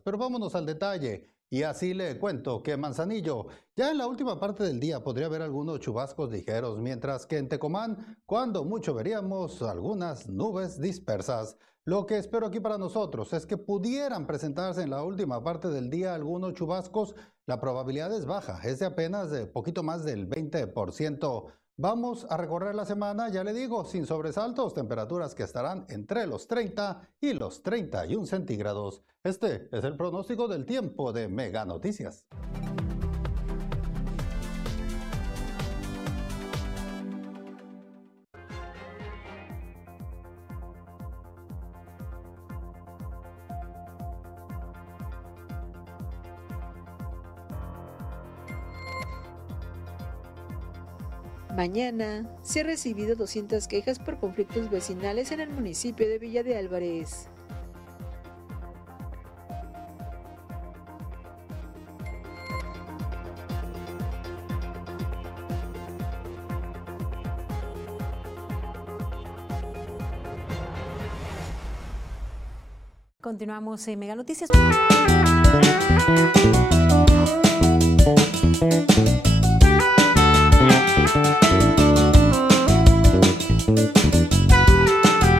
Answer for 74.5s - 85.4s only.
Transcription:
74.53 E2 G4 B4, kick, closed hi-hat
74.71 A4, closed hi-hat
74.90 D4, snare, closed hi-hat
75.05 E2 F#4 G4, closed hi-hat
75.23 E4, closed hi-hat
75.44 D4, kick, closed hi-hat
75.53 D3
75.61 F#4, snare, closed hi-hat
75.78 E4 G4, closed hi-hat
75.89 E2
75.97 B4, closed hi-hat
76.08 E3
76.16 F#4, closed hi-hat
76.34 E4 G4, snare, closed hi-hat
76.44 A2
76.53 B1 D4 F#4, closed hi-hat
76.71 E2 E4, closed hi-hat
76.89 D4 F#4, closed hi-hat
77.07 E2 D4 E4, kick, closed hi-hat
77.26 E4, closed hi-hat
77.44 E4, snare, closed hi-hat
77.61 E2 F#4, closed hi-hat
77.81 E4, closed hi-hat
77.99 D4, kick, closed hi-hat
78.06 D3
78.17 E4, snare, closed hi-hat
78.34 E4, closed hi-hat
78.43 E2
78.54 closed hi-hat
78.62 E3
78.71 D4, closed hi-hat
78.89 F#4, snare, closed hi-hat
78.97 A2
79.06 B1 D4, closed hi-hat
79.25 A1 E4, closed hi-hat
79.43 F#4, closed hi-hat
79.61 D2 G4, kick, closed hi-hat
79.80 B4, closed hi-hat
79.98 D4, snare, closed hi-hat
80.16 D2 F#4 A4, snare, closed hi-hat
80.34 E4, snare, closed hi-hat
80.51 D4 A4, kick, closed hi-hat
80.60 C3
80.69 F#4 G4, snare, closed hi-hat
80.87 E4, closed hi-hat
80.97 D2
81.05 A4, snare, closed hi-hat
81.15 D3
81.24 F#4, snare, closed hi-hat
81.42 E4, snare, closed hi-hat
81.51 F#2
81.60 A1 D4, closed hi-hat
81.77 D2 D4 E4, snare, closed hi-hat
81.96 F#4, snare, closed hi-hat
82.13 A1 D4 E4, kick, closed hi-hat
82.32 C4, closed hi-hat
82.50 E4, snare, closed hi-hat
82.67 A1 E4 F#4, snare, closed hi-hat
82.86 E4, kick, closed hi-hat
83.04 D4, kick, closed hi-hat
83.13 F#2
83.22 E4, snare, closed hi-hat
83.40 E4, closed hi-hat
83.49 A1
83.59 closed hi-hat
83.68 A2
83.77 D4, closed hi-hat
83.95 E4, snare, closed hi-hat
84.04 D2
84.13 E2 D4, closed hi-hat
84.31 F#1 E4, closed hi-hat
84.49 F#4 B4, kick, closed hi-hat
84.67 E1 G4, kick, closed hi-hat
84.87 A4, snare, closed hi-hat
85.03 D4, snare, closed hi-hat
85.21 E1 F#4 G4, closed hi-hat

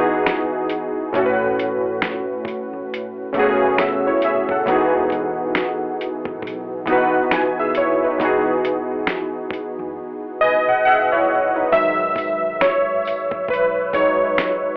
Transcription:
Already playing: E3 B3 D#4 F#4 G#4
0.26 finger snap, snare, closed hi-hat
0.69 closed hi-hat
1.12 A1 A2 A3 C#4, kick, closed hi-hat
1.17 F#4 A4
1.26 B4
1.59 closed hi-hat
2.02 finger snap, snare, closed hi-hat
2.45 kick, closed hi-hat
2.73 A1
2.94 closed hi-hat
3.33 G#1 C#3 A3 B3, kick, closed hi-hat
3.38 F#4 G#4
3.43 C#4
3.78 G#4 E5, finger snap, snare, closed hi-hat
4.07 E4 C#5
4.22 G#4 E5, closed hi-hat
4.49 D#1 A4 F#5, kick
4.65 E1 E3 B3 D#4, kick, closed hi-hat
4.70 F#4 G#4
5.10 kick, closed hi-hat
5.55 finger snap, snare, closed hi-hat
6.01 closed hi-hat
6.25 G#1, kick
6.42 B1, kick
6.47 closed hi-hat
6.86 E3 B3 D#4, kick, closed hi-hat
6.90 F#4 B4
7.31 B4 G#5, finger snap, snare, closed hi-hat
7.59 G#4 E5
7.75 E4 C#5, closed hi-hat
8.04 D#4 B4
8.18 E1 E3 B3 D#4, kick, closed hi-hat
8.23 F#4 G#4
8.65 closed hi-hat
9.07 finger snap, snare, closed hi-hat
9.51 kick, closed hi-hat
9.79 F#1
10.41 B4 D#5 G#5
10.68 F#5
10.85 G#4 E5 F#5
11.12 E4 C#5
11.56 D#4 B4
11.73 E1 D#3 F#3 G#3 E5, kick, closed hi-hat
12.16 kick, closed hi-hat, tambourine
12.61 C#5, finger snap, snare, closed hi-hat
13.05 closed hi-hat, tambourine
13.31 G#1, kick
13.48 B1 B4, kick
13.53 closed hi-hat
13.94 F#3 G#3 D#4 C#5, kick, closed hi-hat, tambourine
14.38 finger snap, snare, closed hi-hat

